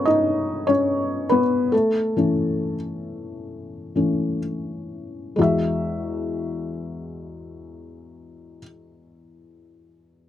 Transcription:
Already playing: E3 G#3 A3 B3 C#4 G#4 A4 B4 C#5
0.05 D#4 D#5
0.67 C#4 C#5
1.29 B3 B4
1.72 A3 A4
2.17 E3 A3 C#4
3.96 E3 A3 C#4
5.36 E2 G#3 F#4
5.42 E5

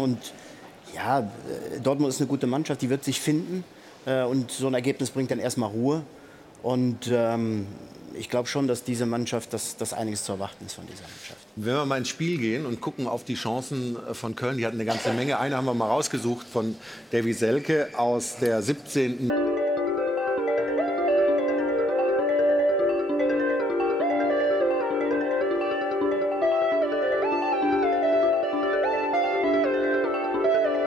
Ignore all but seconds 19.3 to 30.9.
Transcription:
Already playing: D4 F4 G4 A4 C5 D5 G5
19.37 F4
19.47 A4
19.57 D5
19.67 D5
19.77 F4
19.87 G4
19.97 G4 C5
20.07 F4
20.17 G5
20.27 G4
20.37 D4 A#4
20.48 D5
20.58 A#4
20.68 C5
20.78 D5 F5
20.88 G4
20.98 F4
21.08 D5 G5
21.18 G4
21.28 D4
21.38 C5 D5
21.48 A#4
21.58 A#4 C5
21.68 D5
21.78 G4
21.88 F4 C5
21.99 G5
22.09 G4
22.18 D4 D5
22.29 D5
22.39 A#4
22.49 C5
22.59 D5
22.69 G4
22.79 F4
22.89 G5
22.99 G4
23.09 D4
23.19 C5 D5
23.29 A#4
23.40 C5
23.50 D5
23.60 G4 A#4
23.70 F4
23.80 G5
23.90 G4
24.00 D4 F5
24.10 D5
24.20 A#4
24.30 C5 D5
24.40 D5
24.50 G4
24.60 F4 C5
24.70 G5
24.80 G4 A#4
24.91 D4
25.01 D5
25.10 A#4 C5
25.21 C5
25.31 D5
25.41 G4 D5
25.51 F4
25.61 G5
25.71 G4
25.81 G4
25.91 G4
26.01 D4
26.11 D5
26.21 G4
26.31 G5
26.41 F4 E5
26.52 G5
26.62 G4
26.72 D4
26.82 G4 D5
26.92 A4
27.02 C5
27.12 D5
27.22 G4 A5
27.32 F4
27.42 G5
27.52 G4 G5
27.62 D4
27.72 G4
27.82 A4 F5
27.93 C5
28.03 D5 E5
28.13 G4
28.23 F4
28.33 G5
28.43 G4 D5
28.53 D4
28.63 G4
28.73 A4
28.83 C5 A5
28.93 D5
29.03 G4
29.13 F4 F5
29.23 G5
29.33 G4
29.43 D4 E5
29.54 G4
29.64 A4 C5
29.74 C5
29.84 D5
29.94 G4
30.04 F4 A4
30.14 G5
30.24 G4
30.34 D4
30.44 G4 E5
30.54 A4
30.64 C5 D5
30.74 D5

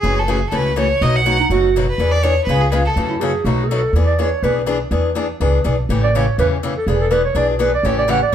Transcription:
Already playing: G#4
0.03 F#1 C#3 E3 A3 C#4 F#4
0.19 A4
0.28 C#3 E3 A3 C#4 F#4 G#4
0.49 C#2 C#3 E3 A3 C#4 F#4 A4
0.55 B4
0.76 C#3 E3 A3 C#4 F#4 C#5
1.01 B1 B2 F#3 A3 D#4 F#4 D#5
1.16 F#5
1.26 B2 F#3 A3 D#4 F#4
1.40 D#4
1.50 F#1 B2 F#3 A3 D#4 F#4
1.76 B2 F#3 A3 D#4 F#4
1.90 B4
1.98 E2 E3 B3 D4 G#4
2.12 D5
2.23 E3 B3 D4 G#4 C#5
2.45 C#2 B4
2.49 C#3 G#3 B3 F4 G#4
2.61 G#4
2.71 C#3 G#3 B3 F4 G#4 B4
2.85 A4
2.96 F#2 C#3 E3 A3 C#4 F#4
3.09 E4
3.20 C#3 E3 A3 C#4 F#4 G#4
3.44 B1 B2 F#3 A3 D#4 F#4
3.63 G#4
3.69 B2 F#3 A3 D#4 F#4 A4
3.93 E2 E3 B3 D4 G#4
4.06 D5
4.19 E3 B3 D4 G#4 C#5
4.43 B1 E3 B3 D4 G#4 B4
4.66 E3 B3 D4 G#4
4.91 E2 E3 B3 D4 G#4
5.15 E3 B3 D4 G#4
5.40 C#2 E3 B3 D4 G#4
5.64 B1 E3 B3 D4 G#4
5.89 A1 C#3 E3 A3 C#4 G4
6.03 D5
6.15 C#3 E3 A3 C#4 G4 C#5
6.38 E2 C#3 E3 A3 C#4 G4 B4
6.63 C#3 E3 A3 C#4 G4
6.77 A4
6.87 E1 E3 B3 D4 G#4
7.01 A4
7.11 E3 B3 D4 G#4 B4
7.25 C#5
7.35 B1 E3 B3 D4 G#4 D5
7.49 F#4
7.59 E3 B3 D4 G#4 B4
7.74 D5
7.83 A1 C#3 E3 A3 C#4 G4 C#5
7.98 D5
8.08 C#3 E3 A3 C#4 G4 F#5
8.22 D5

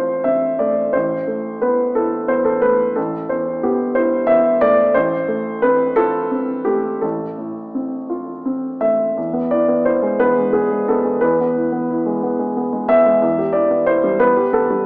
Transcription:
Already playing: A1 A2 A3 C4 F4 C5
0.24 C4 E5
0.59 A3 D5
0.93 A1 C5
1.27 A3
1.62 B3 B4
1.95 E4 A4
2.28 B3 C5
2.45 A4
2.62 A3 B4
2.96 A1 A4
3.29 E2 C5
3.63 B3 G4
3.95 E4 C5
4.27 B3 E5
4.61 A3 D5
4.94 A1 C5
5.28 A3
5.62 C4 B4
5.96 F4 A4
6.31 C4
6.65 A3 G4
7.01 A1 A4
7.38 A2
7.75 C4
8.10 F4
8.45 C4
8.81 A3 E5
9.17 E2
9.33 B3
9.51 E4 D5
9.68 B3
9.85 E4 C5
10.02 G#3
10.20 B3 B4
10.38 G#3
10.53 B3 G#4
10.71 G#3
10.88 B3 A4
11.04 G#3
11.21 E2 B4
11.40 B3
11.56 E4
11.72 B3
11.90 E4
12.06 G#3
12.23 B3
12.39 G#3
12.57 B3
12.73 G#3
12.89 B3 E5
13.06 G#3
13.22 E2
13.39 G4
13.53 E4 D5
13.70 B3
13.86 E4 C5
14.04 G3
14.20 B3 B4
14.37 G4
14.53 B3 A4
14.70 G3

